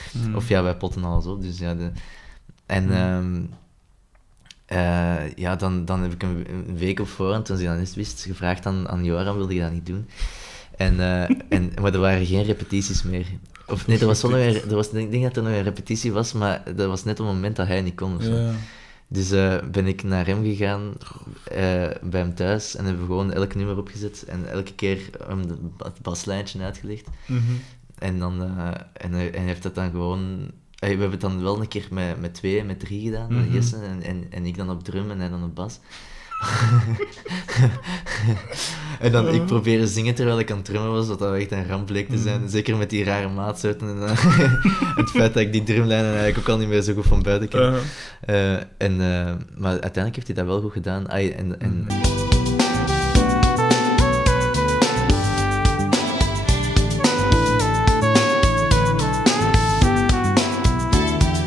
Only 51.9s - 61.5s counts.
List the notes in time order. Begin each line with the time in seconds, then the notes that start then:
Already playing: G2 E3 B3 E4 G4
51.90 shaker
52.04 G1 B4, kick, closed hi-hat, shaker
52.18 shaker
52.32 B1, kick, closed hi-hat, shaker
52.46 closed hi-hat, shaker
52.59 G4, snare, closed hi-hat, tambourine, shaker
52.74 A1, shaker
52.87 C#2 G4, open hi-hat, shaker
53.02 C2, shaker
53.14 B1 B2 D3 A3 B3 D4 F#4 A4 B4, kick, closed hi-hat, shaker
53.29 shaker
53.43 kick, closed hi-hat
53.57 B2 A4, shaker
53.70 snare, closed hi-hat, tambourine, shaker
53.84 shaker
53.98 B1 C#5, kick, closed hi-hat, shaker
54.13 shaker
54.26 B1 B4, kick, closed hi-hat, shaker
54.41 shaker
54.54 D2 B4, closed hi-hat, shaker
54.68 closed hi-hat, shaker
54.82 A4, snare, closed hi-hat, tambourine, shaker
54.96 B1, shaker
55.08 G1 G2 A3 D4 G4 A4, kick, open hi-hat, shaker
55.23 G#1, shaker
55.37 G1, closed hi-hat, shaker
55.51 shaker
55.65 kick, closed hi-hat
55.79 G2, shaker
55.92 E4, snare, closed hi-hat, tambourine, shaker
56.07 shaker
56.21 G1, kick, closed hi-hat, shaker
56.35 shaker
56.48 B1 D4, kick, closed hi-hat, shaker
56.63 shaker
56.77 A1, kick, closed hi-hat, shaker
56.90 closed hi-hat, shaker
56.99 C#5
57.04 B4, snare, closed hi-hat, tambourine, shaker
57.18 G1, shaker
57.31 A1 A2 D3 D4 E4 A4, kick, open hi-hat, shaker
57.46 A#1, closed hi-hat, shaker
57.59 A1 A4, closed hi-hat, shaker
57.74 shaker
57.87 kick, closed hi-hat
58.02 A2 C#5, shaker
58.15 snare, closed hi-hat, tambourine, shaker
58.29 shaker
58.43 A1, kick, closed hi-hat, shaker
58.57 shaker
58.71 A1 B4, kick, closed hi-hat, shaker
58.86 shaker
58.94 B4
58.99 B1 A4, closed hi-hat, shaker
59.13 shaker
59.26 A4, snare, closed hi-hat, tambourine, shaker
59.41 A1, shaker
59.54 A1, kick, open hi-hat, shaker
59.69 G#1, shaker
59.81 G1 G2 B3 E4 G4, kick, closed hi-hat, shaker
59.96 shaker
60.09 F#4, kick, closed hi-hat
60.24 G2, shaker
60.37 E4, snare, closed hi-hat, tambourine, shaker
60.52 shaker
60.64 B1, kick, closed hi-hat, shaker
60.79 shaker
60.92 D2 D3 A3 D4 F#4 A4, kick, closed hi-hat, shaker
61.07 shaker
61.21 E2 G4, kick, closed hi-hat, shaker
61.35 closed hi-hat, shaker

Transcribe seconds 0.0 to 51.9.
Hm. Of ja, wij potten al zo, dus ja. De, en Hmm. ehm, eh, ja, dan, dan heb ik een, week op voorhand, toen ze dat net wist, gevraagd aan, aan Joram, wilde je dat niet doen? En, eh, en, maar er waren geen repetities meer. Of nee, er was, nog een, er was, ik denk dat er nog een repetitie was, maar dat was net op het moment dat hij niet kon. Ja. Dus eh, ben ik naar hem gegaan, eh, bij hem thuis, en hebben we gewoon elk nummer opgezet en elke keer hem het baslijntje uitgelegd. Mhm. En, dan, en, hij, en heeft dat dan gewoon... we hebben het dan wel een keer met, met twee, met drie gedaan. Jesse, en, en, en ik dan op drum en hij dan op bas. en dan ik proberen zingen terwijl ik aan het drummen was, wat dat echt een ramp bleek te zijn. Mhm. Zeker met die rare maatsoorten en het feit dat ik die drumlijnen eigenlijk ook al niet meer zo goed van buiten ken. Eh, Eh, en, eh, maar uiteindelijk heeft hij dat wel goed gedaan Ai, en, en, Mhm.